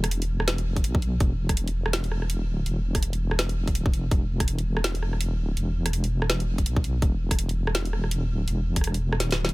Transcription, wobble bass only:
Already playing: E1
0.84 B1
1.21 E1
2.48 D1
2.66 E1
3.75 D1
3.93 F1
4.11 E1
5.39 D1
5.57 E1
6.66 B1
7.02 E1
8.29 D1
8.48 E1
9.21 D1

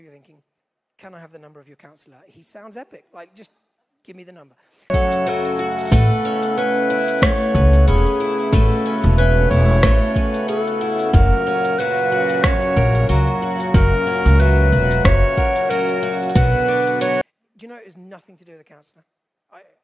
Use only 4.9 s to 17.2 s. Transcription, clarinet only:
Already playing: C#5
5.28 A4
5.92 A4
6.58 B4
7.24 C#5
7.88 G#4
8.53 A4
9.17 B4
9.50 C#5
10.48 A4
11.13 A#4
11.79 B4
12.43 C#5
13.09 F#4
13.74 A#4
14.39 B4
15.05 C#5
15.70 A#4
16.35 B4
17.01 C#5

